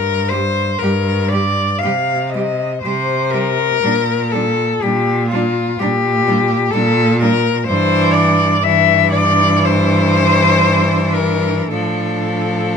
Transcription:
Already playing: G2 A#4
0.29 G3 G4 C5
0.79 G2 G3 G4 A#4
1.29 G3 D5
1.34 G4
1.79 C3 F5
1.83 G3 G4
2.30 D#5
2.34 G3 G4
2.82 C3 G3 G4 C5
3.31 G3 G4 A#4
3.83 A#2 G3 D4
4.31 G3 D4 A4
4.82 A#2 G3 D4 G4
5.30 G3 F4
5.34 D4
5.79 A#2 G3 D4 G4
6.27 G3 D4
6.71 A#2 G3 A4
6.75 D4
7.19 G3 D4 A#4
7.67 G2 E3 D4 C5
8.13 D5
8.63 E3 D4 E5
9.12 D5
9.65 C5
11.15 A#4
11.70 A2 F3 D4 A4

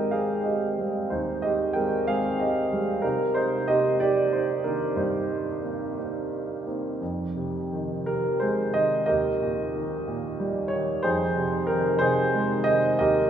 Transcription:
Already playing: G#2 D#3 G#3 C4 D#4 G4 A#4 C5 D#5 G5
0.11 G#3 C4 G#4 F5
0.43 G4 D#5
0.78 G3 G#3 C4
1.10 D#2 D#4 C5
1.42 G4 D#5
1.73 D#3 G#3 C4 A#4 G5
2.07 G#3 C4 G#4 F5
2.40 G4 D#5
2.73 G3 G#3 C4
3.02 C3 D#4 A#4
3.34 D#4 C5
3.68 A#3 C4 D#4 G4 D#5
3.98 A#3 C4 D#4 G4 D5
4.33 D#4 C5
4.63 D#3 A#3 C4 D4 A#4
4.96 G2 D#4 C5
5.62 A#3 C4 D#4
5.97 A#3 C4 D#4
6.66 A#3 C4 D#4
7.02 F2
7.36 C3
7.72 D#3
8.06 C3 A#4
8.40 G#3 C5
8.74 D#3 D#5
9.06 D#2 G4 A#4 D#5
9.42 A#2
9.74 D#3
10.08 A#2
10.40 G3
10.68 C#5
10.72 D#3
11.03 F2 D#4 G#4 C5
11.36 C3
11.67 D#3 A#4
11.99 C3 D#4 G#4 C5
12.34 G#3
12.64 D#3 D#5
12.99 D#2 G4 A#4 D#5

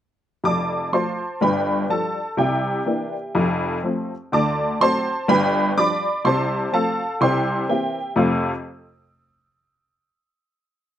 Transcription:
0.44 F1 F2 D5 A5 D6
0.92 F3 A3 F4 C5 A5 C6
1.41 G1 G2 B4 G5 B5
1.89 F3 G3 D4 A4 A5
2.37 C2 C3 G4 E5 G5
2.86 E3 A#3 D4
3.35 F1 F2
3.84 F3 A3 C4
4.32 D2 D3 D5 A5 D6
4.80 F#3 A3 C4 C5 A5 C6
5.28 G1 G2 B4 G5 B5
5.77 F3 G3 D4 D5 B5 D6
6.25 C2 C3 C5 A5 C6
6.72 F3 A3 C4 A4 F5 A5
7.21 C2 C3 C5 G5 C6
7.69 E3 A#3 C4 G4 E5 G5
8.16 F2 C3 A3 C4 F4 A4 F5

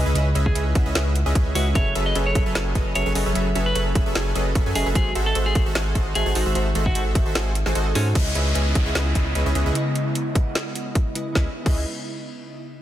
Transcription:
Already playing: C#3 G#3 E4 B4 D#5 F#5
0.06 C#2 C#4 G#4 B4 D#5 E5
0.14 C#2 C#3 G#3 C#4 E4 G#4 B4 D#5 E5, closed hi-hat
0.35 C#2 C#4 G#4 B4 D#5 E5, closed hi-hat
0.46 G#4, kick
0.55 C#2 C#4 G#4 B4 D#5 E5, closed hi-hat
0.74 C#2 C#3 G#3 C#4 E4 G#4 B4 D#5 E5 F#5, kick, closed hi-hat
0.86 C#2 C#4 G#4 B4 D#5 E5
0.95 C#2 C#4 G#4 B4 D#5 E5, snare, closed hi-hat
1.15 closed hi-hat
1.26 C#2 C#4 G#4 B4 D#5 E5
1.35 C#2 C#4, kick, closed hi-hat
1.54 C#2 C#3 G#3 C#4 E4 F#4 G#4 B4 D#5 E5, open hi-hat
1.74 F#1 F#3 C#4 G#4 A4 B4 C#5 E5, kick, closed hi-hat
1.95 F#1 F#3 C#4 G#4 A4 B4 E5, closed hi-hat
2.06 D#5
2.15 F#1 F#3 C#4 G#4 A4 B4 E5, closed hi-hat
2.26 C#5
2.34 F#1 F#3 C#4 G#4 A4 B4 E5, kick, closed hi-hat
2.46 F#1 F#3 C#4 G#4 A4 B4 E5
2.55 F#1 F#3 C#4 G#4 A4 B4 G#5, snare, closed hi-hat
2.75 F#1 F#3 C#4 G#4 A4 B4 D#5, kick, closed hi-hat
2.95 F#1 F#3 C#4 G#4 A4 B4 C#5 E5, closed hi-hat
3.06 F#1 F#3 C#4 G#4 A4 B4 G#5
3.14 F#1 F#3 C#4 G#4 A4 B4 D#5 E5, open hi-hat
3.26 F#1 F#3 C#4 G#4 A4 B4 E5
3.33 F#1 F#3 C#4 G#4 A4 B4 E5, closed hi-hat
3.55 F#1 F#3 C#4 G#4 A4 B4 E5, closed hi-hat
3.66 B4
3.75 F#1 F#3 C#4 G#4 A4 B4 E5, closed hi-hat
3.93 F#1 F#3 C#4 G#4 A4 B4 E5, kick, closed hi-hat
4.06 F#1 F#3 C#4 G#4 A4 B4 E5
4.15 F#1 F#3 C#4 G#4 A4 B4 G#5, snare, closed hi-hat
4.35 F#1 F#3 C#4 G#4 A4 B4 D#5, closed hi-hat
4.55 F#1 F#3 C#4 G#4 A4 B4 E5, kick, closed hi-hat
4.66 F#2 F#3 C#4 G#4 A4 B4 G#5
4.74 F#1 F#3 C#4 G#4 A4 B4 D#5 E5, open hi-hat
4.86 F#1 F#3 C#4 G#4 A4 B4 E5
4.94 G#1 D#3 G#3 F#4 G#4 A4 C5, kick, closed hi-hat
4.98 E5
5.15 G#1 G#3 F#4 A4 C5 E5, closed hi-hat
5.26 A4
5.35 G#1 G#3 F#4 A4 C5 E5, closed hi-hat
5.46 G#4
5.53 G#1 D#3 G#3 F#4 A4 C5 E5, kick, closed hi-hat
5.58 E5
5.66 G#1 G#3 F#4 A4 C5 E5
5.75 G#1 G#3 F#4 A4 C5 G#5, snare, closed hi-hat
5.95 G#1 G#3 F#4 A4 C5 D#5, kick, closed hi-hat
6.15 G#1 G#3 F#4 G#4 A4 C5 E5, closed hi-hat
6.26 G#1 G#3 F#4 A4 C5 G#5
6.34 G#1 G#3 D#4 F#4 A4 C5 D#5 E5, open hi-hat
6.46 G#1 G#3 F#4 A4 C5 E5
6.53 G#1 D#3 G#3 F#4 A4 C5 E5, closed hi-hat
6.57 E5
6.75 G#1 G#3 F#4 A4 C5 E5, closed hi-hat
6.86 F#4, kick
6.95 G#1 G#3 F#4 A4 C5 E5, closed hi-hat
7.13 G#1 D#3 G#3 F#4 A4 C5 E5, kick, closed hi-hat
7.17 E5
7.26 G#1 G#3 F#4 A4 C5 E5
7.35 G#1 G#3 F#4 A4 G#5, snare, closed hi-hat
7.55 closed hi-hat
7.66 G#1 G#3 F#4 A4 C5 G#5, snare
7.75 G#1 G#3 F#4 A4 C5 D#5, closed hi-hat
7.95 G#2 G#3 C#4 D#4 F#4 A4 C5 E5 G#5, open hi-hat
8.14 C#2 C#3 G#3 B3 C#4 E4 G#4 B4 D#5 E5, kick, closed hi-hat, crash, downlifter
8.35 C#2 C#4 G#4 B4 D#5 E5, closed hi-hat
8.55 C#2 C#4 G#4 B4 D#5 E5, closed hi-hat
8.74 C#2 C#3 G#3 C#4 E4 G#4 B4 D#5 E5, kick, closed hi-hat
8.78 F#5
8.86 C#2 C#4 G#4 B4 D#5 E5
8.95 C#2 C#4 G#4 B4 D#5 E5, snare, closed hi-hat
9.15 C#2 C#4 G#4 B4 D#5 E5, kick, closed hi-hat
9.35 C#2 C#4 G#4 B4 D#5 E5, closed hi-hat
9.46 C#2 C#4 G#4 B4 D#5 E5
9.54 C#2 C#3 G#3 C#4 E4 G#4 B4 D#5 E5, closed hi-hat
9.66 C#2 C#4 G#4 B4 D#5 E5
9.73 C#3 G#3 E4 B4 D#5, closed hi-hat
9.95 closed hi-hat
10.15 closed hi-hat
10.33 C#3 G#3 E4 B4 F#5, kick, closed hi-hat
10.55 snare, closed hi-hat
10.75 closed hi-hat
10.95 kick, closed hi-hat
11.14 C#3 G#3 E4 B4 D#5, closed hi-hat
11.32 C#2 C#3 G#3 B3 C#4 D#4 E4 G#4 B4 D#5 E5, kick, snare
11.37 B4 D#5
11.63 C#2 C#3 G#3 C#4 E4 G#4 B4 D#5 E5, kick, crash
11.68 B4 D#5

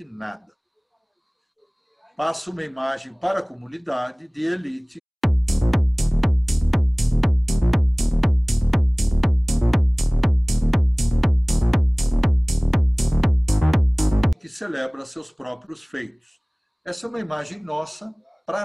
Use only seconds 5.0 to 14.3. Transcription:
5.23 kick
5.48 D#1, open hi-hat
5.61 A#1
5.73 kick
5.98 D#1, open hi-hat
6.11 D#1
6.23 kick
6.48 D#1, open hi-hat
6.61 D#1
6.73 kick
6.98 D#1, open hi-hat
7.11 D#1
7.23 kick
7.48 D#1, open hi-hat
7.61 A#1
7.73 kick
7.98 D#1, open hi-hat
8.11 D#1
8.23 kick
8.48 D#1, open hi-hat
8.61 D#1
8.73 kick
8.98 D#1, open hi-hat
9.11 D#1
9.23 kick
9.48 D#1, open hi-hat
9.61 A#1
9.73 kick
9.98 D#1, open hi-hat
10.11 D#1
10.23 kick
10.48 D#1, open hi-hat
10.61 D#1
10.73 kick
10.98 D#1, open hi-hat
11.11 D#1
11.23 kick
11.48 D#1, open hi-hat
11.61 A#1
11.73 kick
11.98 D#1, open hi-hat
12.11 D#1
12.23 kick
12.48 D#1, open hi-hat
12.61 D#1
12.73 kick
12.98 D#1, open hi-hat
13.11 D#1
13.23 kick
13.48 G#1, open hi-hat
13.61 D#2
13.73 kick
13.98 G#1, open hi-hat
14.11 G#1
14.23 kick

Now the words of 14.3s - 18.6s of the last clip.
que celebra seus próprios feitos. Essa é uma imagem nossa para